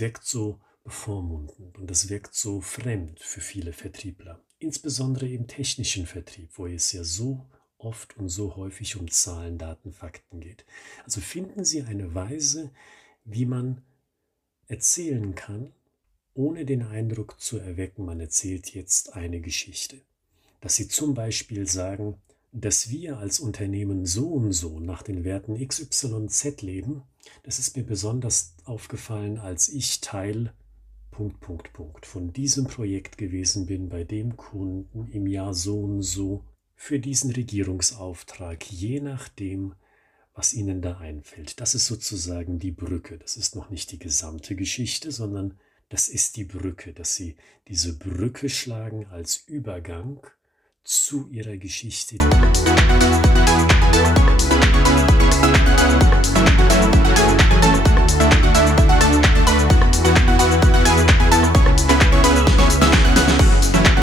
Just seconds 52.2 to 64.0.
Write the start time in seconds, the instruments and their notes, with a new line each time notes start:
Already playing: analog synth pad F#4
52.20 cabasa
52.31 detuned saw bass E2, supersaw synth B3 E4 F#4, analog synth pad E4 B4, synth pluck F#5, kick, cabasa
52.43 cross-stick
52.55 open hi-hat, cabasa
52.66 detuned saw bass E2, supersaw synth B3 E4 F#4, synth pluck F#5, cabasa
52.78 kick, clap, cabasa
52.89 detuned saw bass E2, supersaw synth B3 E4 F#4, synth pluck F#5
53.00 detuned saw bass E2, supersaw synth B3 E4 F#4, synth pluck F#5, open hi-hat, cabasa
53.13 cabasa
53.24 detuned saw bass E2, supersaw synth B3 E4 F#4, synth pluck F#5, kick, cabasa
53.35 detuned saw bass E2, supersaw synth B3 E4 F#4, synth pluck F#5
53.47 detuned saw bass E2, supersaw synth B3 E4 G#4, synth pluck G#5, open hi-hat, cabasa
53.59 cabasa
53.70 kick, clap, cabasa
53.82 detuned saw bass E2, supersaw synth B3 E4 G#4, synth pluck G#5
53.93 detuned saw bass E2, supersaw synth B3 E4 A4, synth pluck A5, open hi-hat, cabasa
54.05 cross-stick, cabasa
54.16 detuned saw bass C#2, supersaw synth B3 C#4 E4 G#4 C#5, analog synth pad C#4 G#4 E5, synth pluck C#6, kick, cabasa
54.28 cross-stick
54.39 open hi-hat, cabasa
54.51 detuned saw bass C#2, supersaw synth B3 C#4 E4 G#4 B4, synth pluck B5, cabasa
54.62 kick, clap, cabasa
54.74 detuned saw bass C#2, supersaw synth B3 C#4 E4 G#4 C#5, synth pluck C#6
54.85 detuned saw bass C#2, supersaw synth B3 C#4 E4 G#4 B4, synth pluck B5, open hi-hat, cabasa
54.97 cabasa
55.08 detuned saw bass C#2, supersaw synth B3 C#4 E4 G#4 B4, synth pluck B5, kick, cabasa
55.20 detuned saw bass C#2, supersaw synth B3 C#4 E4 G#4 C#5, synth pluck C#6
55.31 cross-stick, open hi-hat, cabasa
55.43 detuned saw bass C#2, supersaw synth B3 C#4 E4 G#4 E5, synth pluck E6, cabasa
55.55 kick, clap, cabasa
55.66 detuned saw bass C#2, supersaw synth B3 C#4 E4 G#4 F#5, synth pluck F#6
55.78 detuned saw bass C#2, supersaw synth B3 C#4 E4 G#4 F#5, synth pluck F#6, open hi-hat, cabasa
55.90 cabasa
56.01 detuned saw bass F#1, supersaw synth E3 F#3 A3 C#4 F#4, analog synth pad E4 F#4 A4, synth pluck F#5, kick, cabasa
56.12 cross-stick
56.24 open hi-hat, cabasa
56.35 detuned saw bass F#1, supersaw synth E3 F#3 A3 C#4 E4, synth pluck E5, cabasa
56.47 kick, clap, cabasa
56.58 detuned saw bass F#1, supersaw synth E3 F#3 A3 C#4 F#4, synth pluck F#5
56.70 detuned saw bass F#1, supersaw synth E3 F#3 A3 C#4 E4, synth pluck E5, open hi-hat, cabasa
56.82 cabasa
56.93 detuned saw bass F#1, supersaw synth E3 F#3 A3 C#4 E4, synth pluck E5, kick, cabasa
57.05 detuned saw bass F#1, supersaw synth E3 F#3 A3 C#4 F#4, synth pluck F#5
57.16 detuned saw bass F#1, supersaw synth E3 F#3 A3 C#4 G#4, synth pluck G#5, open hi-hat, cabasa
57.28 cabasa
57.39 kick, clap, cabasa
57.51 detuned saw bass F#2, supersaw synth E3 F#3 A3 C#4 G#4, synth pluck G#5
57.62 detuned saw bass F#1, supersaw synth E3 F#3 A3 C#4 A4, synth pluck A5, open hi-hat, cabasa
57.74 cross-stick, cabasa
57.85 detuned saw bass D2, supersaw synth A3 D4 F#4, analog synth pad D4 F#4, synth pluck F#5, kick, cabasa
57.97 cross-stick
58.08 open hi-hat, cabasa
58.20 detuned saw bass D2, supersaw synth A3 D4 E4, synth pluck E5, cabasa
58.32 kick, clap, cabasa
58.43 detuned saw bass D2, supersaw synth A3 D4 F#4, synth pluck F#5
58.55 detuned saw bass D2, supersaw synth A3 D4 E4, synth pluck E5, open hi-hat, cabasa
58.67 cabasa
58.78 detuned saw bass D2, supersaw synth A3 D4 E4, synth pluck E5, kick, cabasa
58.89 detuned saw bass D2, supersaw synth A3 D4 F#4, synth pluck F#5
59.01 detuned saw bass D2, supersaw synth A3 D4 A4, synth pluck A5, cross-stick, open hi-hat, cabasa
59.13 cabasa
59.24 kick, clap, cabasa
59.35 detuned saw bass D2, supersaw synth A3 D4 A4, synth pluck A5
59.47 detuned saw bass D2, supersaw synth A3 D4 B4, synth pluck B5, open hi-hat, cabasa
59.59 cabasa
59.70 detuned saw bass E2, supersaw synth B3 E4 F#4, analog synth pad E4 B4, synth pluck F#5, kick, cabasa
59.81 cross-stick
59.93 open hi-hat, cabasa
60.05 detuned saw bass E2, supersaw synth B3 E4 F#4, synth pluck F#5, cabasa
60.16 kick, clap, cabasa
60.28 detuned saw bass E2, supersaw synth B3 E4 F#4, synth pluck F#5
60.39 detuned saw bass E2, supersaw synth B3 E4 F#4, synth pluck F#5, open hi-hat, cabasa
60.51 cabasa
60.62 detuned saw bass E2, supersaw synth B3 E4 F#4, synth pluck F#5, kick, cabasa
60.74 detuned saw bass E2, supersaw synth B3 E4 F#4, synth pluck F#5
60.85 detuned saw bass E2, supersaw synth B3 E4 G#4, synth pluck G#5, open hi-hat, cabasa
60.98 cabasa
61.09 kick, clap, cabasa
61.20 detuned saw bass E2, supersaw synth B3 E4 G#4, synth pluck G#5
61.31 detuned saw bass E2, supersaw synth B3 E4 A4, synth pluck A5, open hi-hat, cabasa
61.43 cross-stick, cabasa
61.55 detuned saw bass C#2, supersaw synth B3 C#4 E4 G#4 C#5, analog synth pad C#4 G#4 B4 E5, synth pluck C#6, kick, cabasa
61.66 cross-stick
61.78 open hi-hat, cabasa
61.89 detuned saw bass C#2, supersaw synth B3 C#4 E4 G#4 B4, synth pluck B5, clap, open hi-hat, cabasa
62.01 kick, clap, cabasa
62.12 detuned saw bass C#2, supersaw synth B3 C#4 E4 G#4 C#5, synth pluck C#6
62.24 detuned saw bass C#2, supersaw synth B3 C#4 E4 G#4 B4, synth pluck B5, open hi-hat, cabasa
62.36 cabasa
62.47 detuned saw bass C#2, supersaw synth B3 C#4 E4 G#4 B4, synth pluck B5, kick, snare, cabasa
62.58 detuned saw bass C#2, supersaw synth B3 C#4 E4 G#4 C#5, synth pluck C#6, snare
62.70 open hi-hat, cabasa
62.81 detuned saw bass C#2, supersaw synth B3 C#4 E4 G#4 E5, synth pluck E6, snare, cabasa
62.93 kick, snare, clap, cabasa
63.04 detuned saw bass C#2, supersaw synth B3 C#4 E4 G#4 F#5, synth pluck F#6
63.16 detuned saw bass C#2, supersaw synth B3 C#4 E4 G#4 F#5, synth pluck F#6, snare, open hi-hat, cabasa
63.28 snare, cabasa
63.39 detuned saw bass F#1, supersaw synth E3 F#3 A3 C#4 F#4, synth pluck F#5, kick, crash, cabasa
63.62 open hi-hat, cabasa
63.74 detuned saw bass F#1, supersaw synth E3 F#3 A3 C#4 E4, synth pluck E5, cabasa
63.85 kick, clap, cabasa
63.97 detuned saw bass F#1, supersaw synth E3 F#3 A3 C#4 F#4, synth pluck F#5